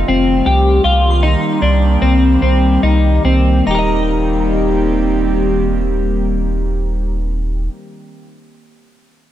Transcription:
Already playing: ambient pad D#3 G3 A3 C4 F4
0.08 sub bass F1, clean electric guitar C4
0.46 sub bass C2, ambient pad D#3 G3 A#3 G4, clean electric guitar G4
0.84 sub bass C2, clean electric guitar F4
1.11 synth bell C6
1.23 clean electric guitar D#4
1.62 sub bass C2, clean electric guitar D4
2.02 sub bass C2, clean electric guitar C4
2.42 sub bass C2, clean electric guitar C4
2.83 sub bass C2, clean electric guitar D#4
3.25 sub bass C2, clean electric guitar C4
3.66 sub bass D#1, ambient pad D#3 G3 A#3 C4 G4, clean electric guitar D#4, synth bell A#5
3.71 clean electric guitar G4 A#4
3.79 clean electric guitar D#5

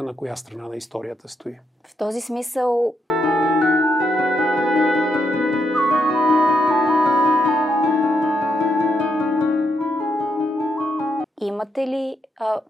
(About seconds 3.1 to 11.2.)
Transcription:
Already playing: woodwind section F#2 E3 A4, harp C#4 E4 F#4 A4, flute A5
3.23 harp D#4, flute G#5
3.42 harp E4
3.61 harp E4, flute F#5, glockenspiel F#6
3.82 flute A5
3.99 woodwind section G#2 F#3 B4, harp F#4, flute F#5
4.19 harp C#4
4.38 harp D#4, flute G#5
4.57 harp B3
4.76 harp D#4
4.95 harp D#4
5.14 harp C#4
5.33 harp B3
5.53 harp B3
5.74 flute C#6 D#6
5.91 woodwind section B2 A3 C#5 D#5, harp D#4
6.10 harp F#4, flute B5
6.29 harp D#4
6.48 harp D#4
6.67 harp E4, flute A5
6.86 harp D#4, flute B5
7.06 harp C#4
7.25 harp D#4
7.45 harp D#4, flute A5
7.67 flute G#5
7.83 woodwind section A2 G#3, harp E4, flute A5
8.03 harp C#4
8.22 harp D#4
8.41 harp C#4
8.60 harp E4
8.80 harp E4
9.00 harp D#4
9.20 harp C#4
9.41 harp C#4
9.78 harp E4, flute B5
10.00 harp G#4, flute G#5
10.20 harp D#4
10.40 harp D#4
10.58 harp E4, flute A5
10.77 harp D#4, flute C#6
10.99 harp C#4, flute G#5
11.20 harp D#4, flute F#5

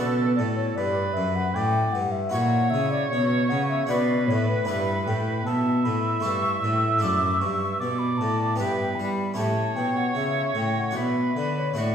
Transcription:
Already playing: harpsichord D4 F#4, oboe A4, flute B4
0.00 harpsichord B2 B4, cello B2
0.36 harpsichord A2, cello A2, flute D5
0.56 flute C#5
0.75 cello G2, harpsichord G2, oboe B4, flute D5
1.13 cello F#2, harpsichord F#2, flute E5
1.36 flute F#5
1.53 cello A2, harpsichord A2, oboe D5, flute G5
1.91 cello G2, flute F#5
1.95 harpsichord G2
2.11 flute E5
2.29 harpsichord E4 F#4 C#5, flute F#5
2.34 cello A#2, harpsichord A#2, oboe C#5
2.70 cello C#3, harpsichord C#3, flute E5
2.91 flute D5
3.09 cello B2, harpsichord B2, flute C#5
3.49 harpsichord C#3, cello C#3, flute F#5
3.69 flute E5
3.87 cello B2, harpsichord D4 F#4 B4, oboe B4, flute D5
3.91 harpsichord B2
4.27 cello A2, harpsichord A2, flute C#5
4.47 flute B4
4.65 cello G2, harpsichord D4 E4 B4, flute B5
4.70 harpsichord G2
5.06 cello A2, harpsichord A2, flute G5
5.45 cello B2, harpsichord B2, oboe E5, flute A5
5.84 cello A2, harpsichord A2, flute B5
6.20 cello G2, harpsichord A3 E4 A4, flute C#6
6.25 harpsichord G2
6.62 cello A2, harpsichord A2, flute E6
6.99 harpsichord A3 D4 A4, flute D6
7.03 cello F#2, harpsichord F#2
7.41 harpsichord G2, cello G2, flute C#6
7.79 harpsichord B2, cello B2, oboe D5, flute D6
7.99 flute B5
8.18 cello A2, harpsichord A2, flute A5
8.56 cello G2, harpsichord B3 E4 G4, oboe B4, flute G5
8.61 harpsichord G2
8.95 cello G3, flute B5
9.00 harpsichord G3
9.34 harpsichord A2 C#4 E4 G4, oboe C#5, flute A5
9.38 cello A2
9.76 cello B2, harpsichord B2, flute G5
9.97 flute F#5
10.15 harpsichord C#3, cello C#3, flute E5
10.55 harpsichord A2, cello A2, flute G5
10.79 flute F#5
10.91 harpsichord D4 F#4
10.95 harpsichord B2, cello B2, oboe B4, flute E5
11.36 cello D3, harpsichord D3, flute D5
11.58 flute C#5
11.74 cello A2, harpsichord A2 A3 D4 F#4, oboe F#4
11.79 flute D5

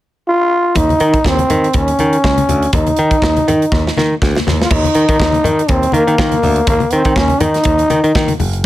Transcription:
0.28 trombone F4
0.75 picked electric bass D#2, trombone D#4, kick, closed hi-hat, muted conga, low conga
0.89 closed hi-hat, high conga
1.00 picked electric bass D#3, closed hi-hat
1.14 kick, closed hi-hat
1.24 picked electric bass D#2, trombone C4, kick, snare, muted conga
1.38 closed hi-hat, high conga
1.50 picked electric bass D#3, closed hi-hat, low conga
1.64 closed hi-hat
1.73 picked electric bass D#2, trombone C#4, kick, closed hi-hat, muted conga, high conga
1.88 closed hi-hat, muted conga
1.99 picked electric bass D#3, closed hi-hat, high conga
2.13 closed hi-hat
2.24 picked electric bass C#2, kick, snare, muted conga
2.38 closed hi-hat, muted conga, high conga
2.49 picked electric bass D2, closed hi-hat, high conga, low conga
2.63 closed hi-hat
2.73 picked electric bass D#2, trombone D#4, kick, closed hi-hat, muted conga, low conga
2.87 closed hi-hat, high conga
2.96 picked electric bass D#3, closed hi-hat
3.11 kick, closed hi-hat
3.22 picked electric bass D#2, kick, snare
3.37 closed hi-hat, high conga
3.48 picked electric bass D#3, closed hi-hat, low conga
3.62 closed hi-hat
3.72 picked electric bass D#2, kick, snare, high conga
3.87 snare, muted conga
3.97 picked electric bass D#3, snare, high conga
4.22 picked electric bass D2, kick, snare, muted conga
4.35 snare, muted conga, high conga
4.47 picked electric bass D#2, snare, high conga, low conga
4.62 trombone F4, snare
4.71 picked electric bass D#2, trombone D#4, kick, crash, muted conga, low conga
4.84 closed hi-hat, muted conga, high conga
4.95 picked electric bass D#3, closed hi-hat
5.09 picked electric bass D#3, kick, closed hi-hat
5.20 picked electric bass D#2, kick, snare, muted conga
5.32 closed hi-hat, muted conga, high conga
5.44 picked electric bass D#3, closed hi-hat, low conga
5.59 closed hi-hat
5.68 picked electric bass D#2, trombone C4, kick, closed hi-hat, high conga
5.82 closed hi-hat, muted conga
5.92 picked electric bass D#3, trombone A#3, closed hi-hat, high conga
6.07 picked electric bass D#3, closed hi-hat
6.18 picked electric bass D#3, kick, snare, muted conga
6.32 closed hi-hat, high conga
6.43 picked electric bass D2, open hi-hat, high conga, low conga
6.56 closed hi-hat
6.67 picked electric bass D#2, trombone A#3, kick, closed hi-hat, muted conga, low conga
6.80 closed hi-hat, muted conga, high conga
6.91 picked electric bass D#3, trombone C4, closed hi-hat
7.05 picked electric bass D#3, kick, closed hi-hat
7.16 picked electric bass D#2, trombone C#4, kick, snare, muted conga
7.28 closed hi-hat, muted conga, high conga
7.40 picked electric bass D#3, trombone D#4, closed hi-hat, low conga
7.54 snare, closed hi-hat
7.64 picked electric bass D#2, kick, closed hi-hat, muted conga, high conga
7.78 closed hi-hat, muted conga
7.90 picked electric bass D#3, closed hi-hat, high conga
8.04 picked electric bass D#3, closed hi-hat
8.15 picked electric bass D#3, kick, snare, muted conga
8.28 closed hi-hat, muted conga, high conga
8.40 picked electric bass F#1, open hi-hat, high conga, low conga
8.53 closed hi-hat

